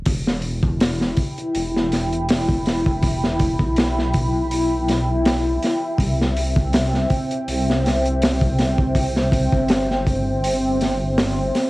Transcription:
0.06 E1 E4 E5 G5 B5, kick, open hi-hat
0.27 snare
0.42 open hi-hat
0.63 kick
0.80 snare, open hi-hat
1.01 snare
1.16 kick, open hi-hat
1.38 closed hi-hat
1.55 E1, open hi-hat
1.76 snare
1.92 snare, open hi-hat
2.13 closed hi-hat
2.29 snare, open hi-hat
2.49 kick
2.66 snare, open hi-hat
2.86 kick
3.03 kick, open hi-hat
3.24 snare
3.39 kick, open hi-hat
3.59 B1, kick
3.76 snare, open hi-hat
3.99 snare
4.14 kick, open hi-hat
4.51 open hi-hat
4.89 snare, open hi-hat
5.25 snare, open hi-hat
5.63 snare, open hi-hat
5.98 C2 C4 C5 G5, kick, open hi-hat
6.22 snare
6.37 open hi-hat
6.56 kick
6.73 snare, open hi-hat
6.94 snare
7.10 kick, open hi-hat
7.31 closed hi-hat
7.48 C2, open hi-hat
7.70 snare
7.86 snare, open hi-hat
8.05 closed hi-hat
8.22 snare, open hi-hat
8.41 kick
8.59 snare, open hi-hat
8.78 kick
8.95 kick, open hi-hat
9.16 snare
9.32 kick, open hi-hat
9.52 G1, kick
9.68 snare, open hi-hat
9.91 snare
10.07 kick, open hi-hat
10.44 open hi-hat
10.81 snare, open hi-hat
11.18 snare, open hi-hat
11.55 snare, open hi-hat

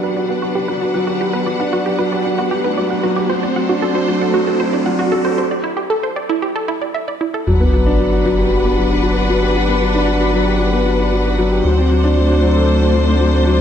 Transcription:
Already playing: F#3 B3 D4 F#4 B4 F#5, riser
0.03 G4 B4
0.17 F#3 D5
0.29 B3 F#5
0.42 F#3 F#4
0.55 D4 G4
0.68 F#3 B4
0.81 F#4 D5
0.94 F#3 F#5
1.07 F#4 G4
1.21 F#3 G4
1.33 B3 B4
1.46 F#3 D5
1.60 D4 F#5
1.73 F#3 F#4
1.86 F#4 G4
1.99 F#3 B4
2.12 G4 D5
2.25 F#3 F#5
2.38 B3 F#4
2.51 F#3 G4
2.64 D4 B4
2.78 F#3 D5
2.90 F#4 F#5
3.03 F#3 F#4
3.16 G4
3.30 F#3 A3 C5
3.43 C4 D5
3.56 F#3 F#5
3.69 D4 F#4
3.82 F#3 A4
3.95 F#4 C5
4.08 F#3 D5
4.21 A4 F#5
4.34 F#3 F#4
4.47 C4 A4
4.60 F#3 C5
4.73 D4 D5
4.86 F#3 F#5
4.99 F#4
5.12 F#3 A4
5.25 A4 C5
5.38 C5
5.51 D5
5.64 E4
5.77 G4
5.90 A4
6.03 C5
6.16 D5
6.29 E4
6.42 G4
6.56 A4
6.68 E4
6.82 D5
6.94 E5
7.08 D5
7.21 E4
7.34 A4
7.47 G1 F#3 D4 B4 F#5, sub drop
7.60 B3
7.73 F#3
7.86 D4
7.99 F#3
8.12 F#4
8.25 F#3
8.38 G4
8.52 F#3
8.65 B3
8.78 F#3
8.91 D4
9.03 F#3
9.16 F#4
9.30 F#3
9.43 G4
9.56 F#3
9.69 B3
9.81 F#3
9.95 D4
10.08 F#3
10.21 F#4
10.34 F#3
10.47 G4
10.60 F#3
10.73 B3
10.86 F#3
10.99 D4
11.12 F#3
11.25 F#4
11.38 F#3
11.51 G4
11.65 D2 F#3 A3 D4 C5
11.78 C4
11.91 F#3
12.04 D4
12.17 F#3
12.30 F#4
12.43 F#3
12.56 A4
12.69 F#3
12.82 C4
12.94 F#3
13.08 D4
13.21 F#3
13.34 F#4
13.47 F#3

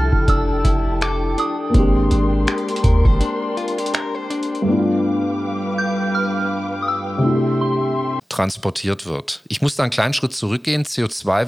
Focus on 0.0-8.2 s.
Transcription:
Already playing: C2 F3 A3 D4 E4 G4 A4 G5 A5 F6
0.13 F1, kick
0.28 F1 D4 E6, kick, closed hi-hat
0.64 F1 E4, kick, closed hi-hat
1.01 A4 D6, finger snap, closed hi-hat
1.38 D4 D#6, closed hi-hat
1.70 A#3 C4
1.74 G#1 G#3 D4 A#4 C6, kick, closed hi-hat
1.79 G4
2.11 G#1 D4, closed hi-hat
2.47 G4, finger snap, closed hi-hat
2.58 closed hi-hat
2.69 closed hi-hat
2.76 closed hi-hat
2.84 D#2 A#4, kick, closed hi-hat
3.05 G#1 C5, kick
3.21 D4, closed hi-hat
3.57 F4, closed hi-hat
3.68 closed hi-hat
3.78 G4, closed hi-hat
3.86 closed hi-hat
3.94 A#4, finger snap, closed hi-hat
4.15 C5
4.30 D4, closed hi-hat
4.43 closed hi-hat
4.55 closed hi-hat
4.62 G2 A3
4.67 B3 D4 B4 F5 G5 D6
4.72 E4
4.78 F4
5.78 G6
6.15 F6
6.82 D#6
6.88 E6
7.18 C3 A3
7.23 A3 D4 E4 E5 C6
7.28 F#4
7.34 G4
7.61 C6

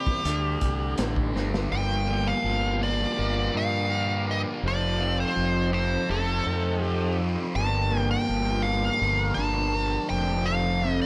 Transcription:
Already playing: C3 E3 G3 A#3 C4 G4 C5
0.07 kick, snare
0.24 D2 D3 G3 A3 D4 G4 A4, closed hi-hat
0.61 C2, kick, closed hi-hat
0.98 A1, snare, closed hi-hat
1.16 kick
1.34 G1 D3 A3 D4, snare
1.54 snare
1.70 G1 G2 D3 F3 A#3 G4 A#4 G5
2.07 A#3
2.27 F5
2.44 G1 F3
2.81 A#3 D5
3.19 G1 A#4
3.53 G2 D4 F5
3.90 A#4
4.28 A#3 D#5
4.63 F1 F3 C4 D#4 A4 C5
4.68 D5
5.00 C4
5.20 C5
5.36 F1 F3
5.72 C4 C5
6.09 F1 A4
6.46 F2 D#4
6.83 G4 A4
7.20 C4
7.55 G1 G2 D3 A#3 G4 A#4 A5
7.91 A#3
8.00 G5
8.11 G5
8.27 G1 F3
8.62 A#3 F5
9.01 G1 A#4
9.34 G1 D4 A5
9.75 A#4
10.09 F1 F3 C4 A4 C5 G5
10.46 F3 F5
10.84 C4
10.91 D#5
11.02 D#5

